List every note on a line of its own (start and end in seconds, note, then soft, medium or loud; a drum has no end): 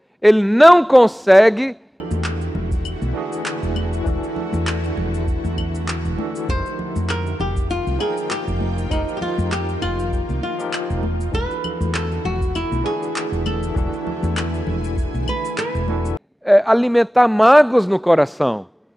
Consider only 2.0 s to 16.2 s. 2.00 6.45 D3 medium
2.00 3.11 E3 medium
2.00 6.45 A3 medium
2.00 3.12 D4 medium
2.00 6.45 E4 medium
2.00 3.12 F#4 medium
2.00 6.45 F#4 medium
2.00 3.13 A4 medium
2.11 2.48 E2 medium
2.11 high conga medium
2.11 cabasa medium
2.24 clap medium
2.24 cabasa medium
2.41 cabasa soft
2.55 2.94 E1 medium
2.55 low conga medium
2.71 kick loud
2.71 cabasa medium
2.85 cabasa medium
2.85 claves medium
3.02 3.11 B1 medium
3.02 high conga medium
3.02 cabasa soft
3.13 4.02 E3 medium
3.13 4.03 D4 medium
3.13 4.03 F#4 medium
3.13 4.04 G#4 loud
3.32 cabasa medium
3.46 clap loud
3.46 cabasa medium
3.63 4.00 E1 medium
3.63 cabasa soft
3.76 high conga medium
3.76 claves medium
3.93 cabasa medium
4.04 4.18 E1 medium
4.04 5.70 E3 medium
4.04 5.70 D4 medium
4.04 5.71 F#4 medium
4.04 5.72 A4 medium
4.04 kick loud
4.04 cabasa medium
4.23 cabasa soft
4.36 low conga medium
4.53 4.91 E2 medium
4.53 high conga medium
4.53 cabasa medium
4.67 clap medium
4.67 cabasa medium
4.67 claves medium
4.84 cabasa soft
4.97 5.36 E1 medium
4.97 low conga medium
5.14 cabasa medium
5.28 kick loud
5.28 cabasa medium
5.45 6.07 E2 medium
5.45 high conga medium
5.45 cabasa soft
5.58 kick medium
5.58 claves medium
5.75 cabasa medium
5.88 clap medium
5.88 cabasa medium
6.05 6.14 E1 medium
6.05 cabasa soft
6.17 6.45 E3 medium
6.17 6.45 D4 medium
6.17 6.46 F#4 medium
6.17 6.46 A4 medium
6.17 high conga medium
6.35 cabasa medium
6.47 6.60 F1 medium
6.47 11.00 D#3 medium
6.47 7.96 F3 medium
6.47 11.00 A#3 medium
6.47 11.00 F4 medium
6.47 7.98 A#4 medium
6.47 7.10 C5 loud
6.47 11.00 G5 medium
6.47 kick loud
6.47 cabasa medium
6.66 cabasa soft
6.79 low conga medium
6.96 7.33 F2 medium
6.96 high conga medium
6.96 cabasa medium
7.09 7.40 A#4 medium
7.09 clap medium
7.09 cabasa medium
7.09 claves medium
7.26 cabasa soft
7.40 7.78 F1 medium
7.40 7.70 G4 medium
7.40 low conga medium
7.56 kick loud
7.56 cabasa medium
7.70 8.00 F4 loud
7.70 cabasa medium
7.87 7.96 C2 medium
7.87 high conga medium
7.87 cabasa soft
7.98 8.87 F3 medium
7.98 8.88 D#4 medium
7.98 8.31 G#4 medium
7.98 8.88 G5 medium
7.98 claves medium
8.02 8.89 A#4 loud
8.17 cabasa medium
8.31 8.87 G4 medium
8.31 clap loud
8.31 cabasa medium
8.47 8.85 F1 medium
8.47 cabasa soft
8.61 high conga medium
8.78 cabasa medium
8.89 9.03 F1 medium
8.89 10.54 F3 medium
8.89 10.55 D#4 medium
8.89 9.16 D#4 medium
8.89 10.56 G4 medium
8.89 kick loud
8.89 cabasa soft
8.89 claves medium
8.93 10.56 A#4 medium
9.08 cabasa soft
9.17 9.22 G4 medium
9.21 9.52 F4 medium
9.21 low conga medium
9.38 9.75 F2 medium
9.38 high conga medium
9.38 cabasa medium
9.52 9.82 G4 medium
9.52 clap medium
9.52 cabasa medium
9.69 cabasa soft
9.82 10.21 F1 medium
9.82 10.39 F4 medium
9.82 low conga medium
9.82 claves medium
9.99 cabasa medium
10.12 kick medium
10.12 cabasa medium
10.29 10.39 C2 medium
10.29 high conga medium
10.29 cabasa soft
10.43 11.00 F4 medium
10.59 11.01 F3 medium
10.59 11.02 D#4 medium
10.59 11.02 G4 medium
10.59 11.02 A#4 loud
10.59 cabasa medium
10.73 clap medium
10.73 cabasa medium
10.73 claves medium
10.90 11.27 E1 medium
10.90 cabasa soft
11.03 16.15 D3 medium
11.03 16.14 A3 medium
11.03 16.14 E4 medium
11.03 13.43 F#4 medium
11.03 high conga medium
11.21 cabasa medium
11.32 11.45 E1 medium
11.32 12.81 E3 medium
11.32 12.82 D4 medium
11.32 12.82 F#4 medium
11.32 12.83 A4 medium
11.32 11.94 B4 loud
11.32 kick loud
11.32 cabasa soft
11.51 cabasa soft
11.64 low conga medium
11.64 claves medium
11.81 12.18 E2 medium
11.81 high conga medium
11.81 cabasa medium
11.94 12.26 A4 medium
11.94 clap medium
11.94 cabasa medium
12.12 cabasa soft
12.25 12.63 E1 medium
12.25 12.56 F#4 medium
12.25 low conga medium
12.41 kick loud
12.41 cabasa medium
12.55 12.85 E4 loud
12.55 cabasa soft
12.55 claves medium
12.72 12.81 B1 medium
12.72 high conga medium
12.72 cabasa soft
12.83 13.72 E3 medium
12.83 13.72 D4 medium
12.83 13.73 F#4 medium
12.83 13.42 G#4 loud
12.83 13.74 G#4 loud
13.03 cabasa medium
13.16 clap loud
13.16 cabasa soft
13.32 13.69 E1 medium
13.32 cabasa soft
13.46 15.85 A4 medium
13.46 16.16 G#5 medium
13.46 high conga medium
13.46 claves medium
13.63 cabasa medium
13.74 13.88 E1 medium
13.74 15.40 E3 medium
13.74 15.40 D4 medium
13.74 15.41 F#4 medium
13.74 15.42 A4 medium
13.74 kick loud
13.74 cabasa medium
13.93 cabasa soft
14.07 low conga medium
14.23 14.60 E2 medium
14.23 high conga medium
14.23 cabasa medium
14.37 clap loud
14.37 cabasa medium
14.37 claves medium
14.54 cabasa soft
14.67 15.06 E1 medium
14.67 low conga medium
14.84 cabasa medium
14.97 kick medium
14.97 cabasa soft
15.14 15.24 B1 medium
15.14 high conga medium
15.14 cabasa soft
15.28 15.57 B4 loud
15.28 kick medium
15.28 claves medium
15.45 cabasa medium
15.58 16.17 B4 loud
15.58 clap medium
15.58 cabasa medium
15.75 16.12 E1 medium
15.75 cabasa soft
15.88 16.15 E3 medium
15.88 16.15 D4 medium
15.88 16.16 F#4 medium
15.88 16.16 A4 medium
15.88 high conga medium
16.05 cabasa medium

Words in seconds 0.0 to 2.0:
ele não consegue